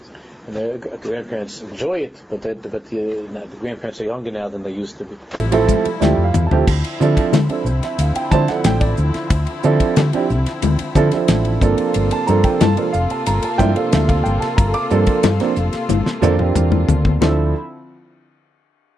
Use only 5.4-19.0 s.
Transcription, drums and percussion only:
5.52 ride medium
5.68 kick medium
5.68 hi-hat pedal medium
5.68 muted conga soft
5.68 high conga medium
5.85 ride medium
6.01 snare medium
6.01 hi-hat pedal medium
6.01 high conga medium
6.34 hi-hat pedal medium
6.34 mid tom medium
6.34 low conga medium
6.51 floor tom medium
6.67 kick loud
6.67 crash loud
6.67 muted conga soft
6.84 ride medium
7.01 hi-hat pedal medium
7.01 muted conga soft
7.17 kick medium
7.17 ride medium
7.33 snare loud
7.33 hi-hat pedal medium
7.33 ride medium
7.33 high conga medium
7.49 ride medium
7.66 hi-hat pedal medium
7.83 snare soft
7.83 ride medium
7.99 hi-hat pedal medium
7.99 ride medium
7.99 muted conga soft
8.15 ride medium
8.31 kick medium
8.31 hi-hat pedal medium
8.31 high conga medium
8.48 snare soft
8.48 ride medium
8.64 snare loud
8.64 hi-hat pedal medium
8.64 ride medium
8.64 high conga medium
8.81 kick medium
8.81 ride medium
8.97 hi-hat pedal medium
8.97 muted conga soft
9.14 snare soft
9.14 ride medium
9.30 kick loud
9.30 hi-hat pedal medium
9.30 ride medium
9.30 muted conga soft
9.47 ride medium
9.63 hi-hat pedal medium
9.63 muted conga soft
9.80 kick medium
9.80 ride medium
9.96 snare loud
9.96 hi-hat pedal medium
9.96 ride medium
9.96 high conga medium
10.13 ride medium
10.30 hi-hat pedal medium
10.46 snare soft
10.46 ride medium
10.62 hi-hat pedal medium
10.62 ride medium
10.62 muted conga soft
10.62 high conga medium
10.62 low conga medium
10.79 ride medium
10.95 kick medium
10.95 hi-hat pedal medium
10.95 low conga medium
11.11 snare soft
11.11 ride medium
11.28 snare loud
11.28 hi-hat pedal medium
11.28 ride medium
11.28 high conga medium
11.45 ride medium
11.61 kick medium
11.61 hi-hat pedal medium
11.61 muted conga soft
11.78 ride medium
11.94 hi-hat pedal medium
11.94 ride medium
11.94 muted conga soft
12.11 ride medium
12.27 hi-hat pedal medium
12.27 muted conga soft
12.44 kick medium
12.44 ride medium
12.61 snare loud
12.61 hi-hat pedal medium
12.61 ride medium
12.61 high conga loud
12.77 ride medium
12.93 hi-hat pedal medium
13.10 ride medium
13.26 hi-hat pedal medium
13.26 ride medium
13.26 muted conga soft
13.42 ride medium
13.59 kick medium
13.59 hi-hat pedal medium
13.59 high conga medium
13.76 ride medium
13.92 snare loud
13.92 hi-hat pedal medium
13.92 ride medium
13.92 high conga medium
14.09 kick medium
14.09 ride medium
14.25 hi-hat pedal medium
14.25 muted conga soft
14.42 snare soft
14.42 ride medium
14.58 kick loud
14.58 hi-hat pedal medium
14.58 ride medium
14.58 muted conga soft
14.74 ride medium
14.90 hi-hat pedal medium
14.90 muted conga soft
15.07 kick medium
15.07 ride medium
15.23 snare loud
15.23 hi-hat pedal medium
15.23 ride medium
15.23 high conga loud
15.40 snare soft
15.40 ride medium
15.56 hi-hat pedal medium
15.73 snare soft
15.73 ride medium
15.89 hi-hat pedal medium
15.89 high tom medium
15.89 muted conga soft
15.89 high conga medium
15.89 low conga medium
16.06 snare medium
16.22 hi-hat pedal medium
16.22 mid tom medium
16.22 low conga medium
16.39 mid tom medium
16.55 hi-hat pedal medium
16.55 mid tom medium
16.55 high conga medium
16.72 mid tom medium
16.72 high conga medium
16.88 floor tom medium
16.88 hi-hat pedal medium
16.88 low conga medium
17.05 kick medium
17.05 low conga medium
17.22 snare loud
17.22 muted conga medium

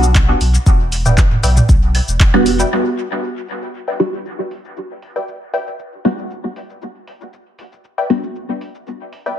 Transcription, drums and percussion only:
0.03 cabasa soft
0.15 kick loud
0.15 clap medium
0.15 cabasa soft
0.41 open hi-hat medium
0.41 cabasa soft
0.54 cabasa soft
0.66 kick loud
0.66 cabasa medium
0.92 open hi-hat medium
0.92 cabasa soft
1.06 mid tom medium
1.06 cabasa soft
1.18 kick loud
1.18 clap medium
1.18 cabasa medium
1.31 mid tom medium
1.43 open hi-hat medium
1.43 cabasa soft
1.57 mid tom medium
1.57 cabasa soft
1.69 kick loud
1.69 cabasa soft
1.95 open hi-hat medium
1.95 claves soft
2.08 cabasa soft
2.20 kick loud
2.20 clap medium
2.20 cabasa soft
2.34 claves soft
2.46 open hi-hat medium
2.46 cabasa soft
2.60 cabasa soft
2.72 cabasa soft
2.97 open hi-hat medium
3.11 cabasa soft
3.23 cabasa soft
3.48 open hi-hat medium
3.48 cabasa soft
3.62 cabasa soft
3.74 cabasa soft
4.00 open hi-hat medium
4.13 cabasa soft
4.26 cabasa soft
4.51 open hi-hat medium
4.51 cabasa soft
4.65 cabasa soft
4.77 cabasa soft
5.02 open hi-hat medium
5.16 cabasa soft
5.28 cabasa soft
5.54 open hi-hat medium
5.54 cabasa soft
5.67 cabasa soft
5.79 cabasa soft
6.05 open hi-hat medium
6.18 cabasa soft
6.31 cabasa soft
6.56 open hi-hat medium
6.56 cabasa soft
6.70 cabasa soft
6.82 cabasa soft
7.07 open hi-hat medium
7.21 cabasa soft
7.33 cabasa soft
7.59 open hi-hat medium
7.59 cabasa soft
7.72 cabasa soft
7.84 cabasa soft
8.10 open hi-hat medium
8.24 cabasa soft
8.36 cabasa soft
8.61 open hi-hat medium
8.61 cabasa soft
8.75 cabasa soft
8.87 cabasa soft
9.13 open hi-hat medium
9.13 cabasa soft
9.26 cabasa soft

